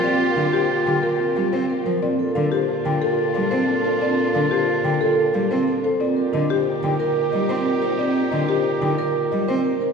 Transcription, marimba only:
\new Staff \with { instrumentName = "Marimba" } { \time 6/4 \key d \phrygian \tempo 4 = 181 d''8 r8 f''8 g'8 r8 g''8 bes'8 r8 f''8 c''8 r8 bes'8 | d''8 r8 f''8 g'8 r8 g''8 a'8 r8 f''8 c''8 r8 a'8 | d''8 r8 f''8 g'8 r8 g''8 a'8 r8 f''8 c''8 r8 a'8 | d''8 r8 ees''8 g'8 r8 g''8 bes'8 r8 ees''8 c''8 r8 bes'8 |
d''8 r8 ees''8 g'8 r8 g''8 bes'8 r8 ees''8 c''8 r8 bes'8 | }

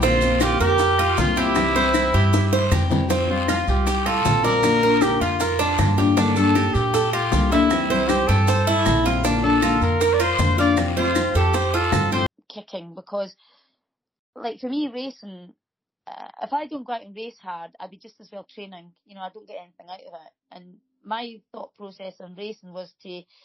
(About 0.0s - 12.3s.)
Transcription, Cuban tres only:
\new Staff \with { instrumentName = "Cuban tres" } { \time 4/4 \key f \major \tempo 4 = 156 c'4 f'8 bes'4 f'4 g'8~ | g'8 c''4 g'4 c''8 g'4 | c'4 f'4 g'8 f'4 d''8~ | d''8 bes'4 f'8 bes'8 d'4 g'8 |
d'4 g'4 a'8 g'4 e''8~ | e''8 c''4 g'8 c''8 e'4 f'8 | d'4 f'4 bes'8 f'4 f''8~ | f''8 c''4 a'8 c''8 f'4 g'8 | }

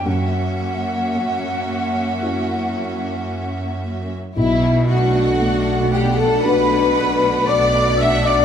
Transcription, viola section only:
\new Staff \with { instrumentName = "Viola section" } { \time 4/4 \key b \minor \tempo 4 = 57 <ais cis'>1 | r8 <a d'>4 <a d'>4 <a d'>4 <a d'>8 | }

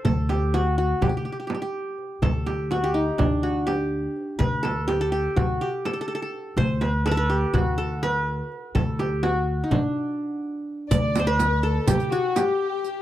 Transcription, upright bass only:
\new Staff \with { instrumentName = "Upright bass" } { \clef bass \time 9/8 \tempo 4. = 83 d,2 d,8 r2 | d,2 d,2 r8 | d,2 d,8 r2 | d,2 d,2 r8 |
d,2 d,16 r2 r16 | d,2 d,8 r2 | }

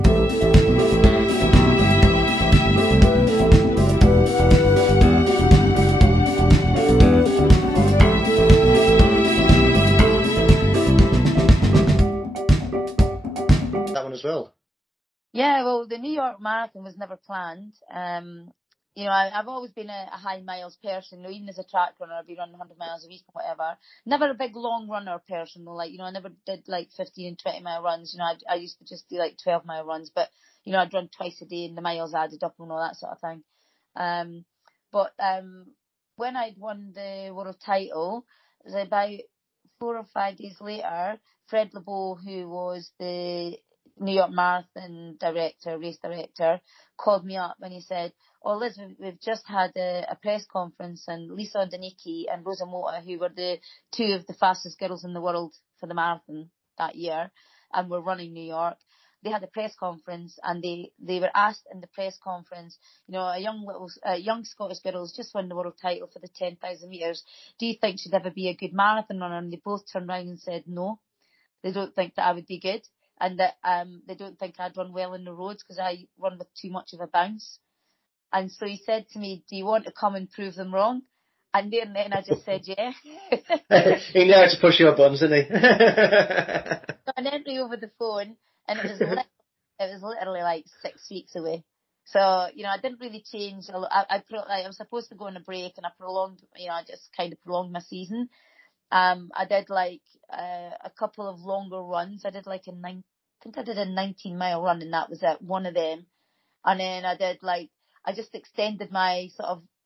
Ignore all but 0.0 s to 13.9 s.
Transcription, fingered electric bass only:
\new Staff \with { instrumentName = "Fingered electric bass" } { \clef bass \time 4/4 \key a \dorian \tempo 4 = 120 a,,8 r16 a,,16 r16 b,,16 r16 a,,16 a,8 r16 a,,16 b,,8 g,,8 | a,,8 r16 a,,16 r16 g,,16 r16 c,16 r16 b,,16 r16 a,,16 r8 fis,,8 | e,,8 r16 e,,16 r16 g,,16 r16 g,,16 e,8 r16 e,,16 g,,8 fis,,8 | e,,8 r16 e,,16 r16 e,,16 r16 b,,16 e,8 r16 d,16 r8 g,,8 |
a,,8 r16 a,,16 r16 b,,16 r16 a,,16 a,8 r16 a,,16 b,,8 g,,8 | a,,8 r16 a,,16 r16 g,,16 r16 c,16 r16 b,,16 r16 a,,16 r16 g,,16 a,,16 fis,,16 | r1 | }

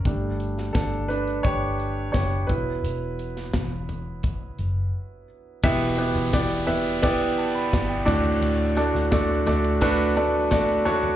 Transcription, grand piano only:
<<
  \new Staff \with { instrumentName = "Grand piano" } { \time 4/4 \key e \dorian \tempo 4 = 86 << { r4 <d' a'>8 <d' b'>8 <g' cis''>4 <g' cis''>8 b'8~ | b'2.~ b'8 r8 | r2 r8 a''16 b''8 g''8 r16 | r1 | } \\ { r1 | r1 | <b e' g' b' e''>8 <b e' g' b' e''>8 <b e' g' b' d''>8 <b e' g' b' e''>8 <b e' g' b' d''>8 r4 <a d' fis' a' d''>8~ | <a d' fis' a' d''>8 <a d' fis' a' d''>8 <a d' fis' a' d''>8 <a d' fis' a' d''>8 <a d' fis' a' b'>8 <a d' fis' a' d''>8 <a d' fis' a' d''>8 <a d' fis' a' cis''>8 | } >> }
  \new Staff \with { instrumentName = "Grand piano" } { \clef bass \time 4/4 \key e \dorian <g a d'>4. r2 <fis b e'>8~ | <fis b e'>4 r2. | b,4. r2 a,8~ | a,4 r2. | }
>>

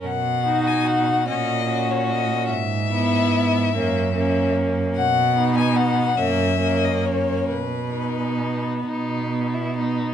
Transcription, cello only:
\new Staff \with { instrumentName = "Cello" } { \clef bass \time 6/8 \key b \major \tempo 4. = 48 b,4. ais,4. | gis,4. fis,4. | b,4. fis,4. | b,4. b,4. | }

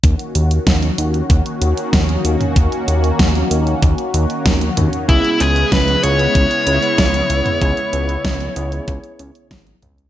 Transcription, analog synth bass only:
\new Staff \with { instrumentName = "Analog synth bass" } { \clef bass \time 4/4 \key dis \phrygian \tempo 4 = 95 dis,8 dis,8 dis,8 dis,8 dis,8 dis,8 dis,8 dis,8 | dis,8 dis,8 dis,8 dis,8 dis,8 dis,8 dis,8 dis,8 | cis,8 cis,8 cis,8 cis,8 cis,8 cis,8 cis,8 cis,8 | cis,8 cis,8 cis,8 cis,8 cis,8 cis,8 gis,,8 cis,8 | }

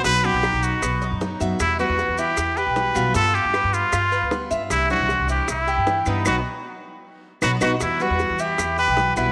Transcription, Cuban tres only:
\new Staff \with { instrumentName = "Cuban tres" } { \time 4/4 \key e \minor \tempo 4 = 154 b4 dis'4 b8 dis'4 e''8~ | e''8 b'4 e'4 g'4 f'8 | f'4 b'4 f'8 b'4 e''8~ | e''8 c''4 e'4 g'4 b8 |
<b dis' fis'>8 r2 r8 <b dis' fis'>8 <b dis' fis'>8 | r8 b'4 e'4 g'4 e'8 | }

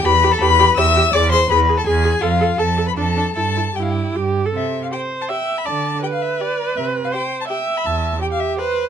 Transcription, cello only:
\new Staff \with { instrumentName = "Cello" } { \clef bass \time 3/4 \key c \major \tempo 4 = 164 e,4 e,4 e,4 | e,4 e,4 e,4 | f,4 f,4 f,4 | g,4 g,4 g,4 |
c4 r2 | d4 r2 | c4 r2 | e,4 r2 | }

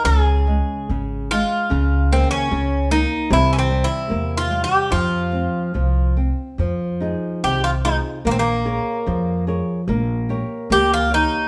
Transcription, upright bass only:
\new Staff \with { instrumentName = "Upright bass" } { \clef bass \time 2/4 \key f \minor \tempo 4 = 73 des,4 aes,,4 | des,4 des,4 | c,4 e,4 | f,4 c,4 |
f,4 c,4 | bes,,4 f,4 | bes,,4 des,4 | }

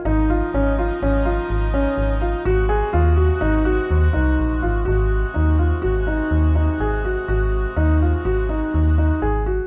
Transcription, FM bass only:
\new Staff \with { instrumentName = "FM bass" } { \clef bass \time 5/4 \key aes \mixolydian \tempo 4 = 124 aes,,4 aes,,4 aes,,4 aes,,4 aes,,4 | aes,,4 ees,4 aes,,4 ees,8 c,8 bes,,8 aes,,8 | aes,,4 ees,4 aes,,4 ees,4 aes,,4 | aes,,4 ees,4 aes,,4 ees,4 aes,,4 | }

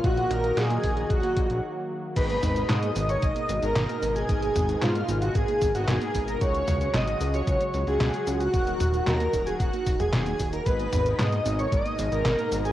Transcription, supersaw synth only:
\new Staff \with { instrumentName = "Supersaw synth" } { \time 4/4 \key gis \minor \tempo 4 = 113 fis'8 ais'8 gis'4 fis'4 r4 | b'4 dis''8. cis''16 dis''8. ais'4 gis'16~ | gis'4 eis'8. fis'16 gis'8. fis'16 gis'8. ais'16 | cis''4 dis''8. cis''16 cis''8. gis'4 fis'16~ |
fis'4 ais'8. gis'16 fis'8. gis'16 gis'8. ais'16 | b'4 dis''8. cis''16 dis''8. ais'4 gis'16 | }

